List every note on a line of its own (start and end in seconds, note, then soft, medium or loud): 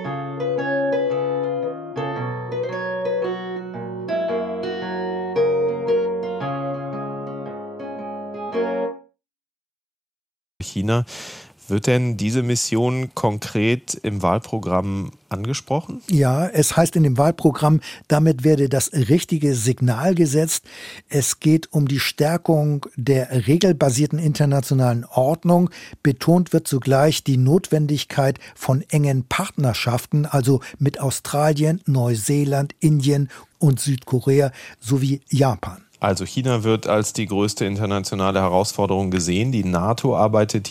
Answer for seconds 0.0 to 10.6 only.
0.00 0.39 A4 medium
0.04 1.08 C#3 medium
0.04 1.42 F4 soft
0.40 0.58 B4 medium
0.58 2.14 C#4 medium
0.58 0.91 C#5 medium
0.92 1.64 B4 loud
1.10 1.62 C#3 medium
1.10 1.44 A4 medium
1.43 2.14 F4 soft
1.62 1.95 D#3 medium
1.96 2.16 C#3 medium
1.96 2.50 A4 medium
2.16 3.73 B2 medium
2.16 2.68 F#3 soft
2.52 2.63 B4 medium
2.63 2.69 C5 medium
2.69 3.21 F#3 medium
2.69 3.04 C#5 loud
3.05 3.24 B4 medium
3.22 4.26 F#3 medium
3.22 3.55 F#4 medium
3.56 4.08 F#4 soft
3.74 4.08 A#2 medium
4.08 4.28 G#2 medium
4.08 5.15 E4 medium
4.28 6.41 F#2 medium
4.28 5.67 A#3 medium
4.63 5.35 F#4 loud
4.82 5.86 F#3 medium
5.35 5.88 C#3 medium
5.35 5.87 A#4 loud
5.68 6.41 A#3 medium
5.87 6.40 F#3 medium
5.87 6.04 A#4 loud
6.23 8.54 F4 medium
6.40 7.47 C#3 medium
6.40 6.73 C#4 medium
6.74 7.25 C#4 soft
6.93 7.97 G#3 medium
7.27 7.78 C#4 soft
7.46 8.50 G#2 medium
7.80 8.50 C#4 soft
7.99 8.50 G#3 soft
8.34 8.51 G#4 soft
8.52 8.82 F#2 medium
8.52 8.83 F#3 medium
8.52 8.83 A#3 medium
8.52 8.83 C#4 medium
8.52 8.84 A#4 medium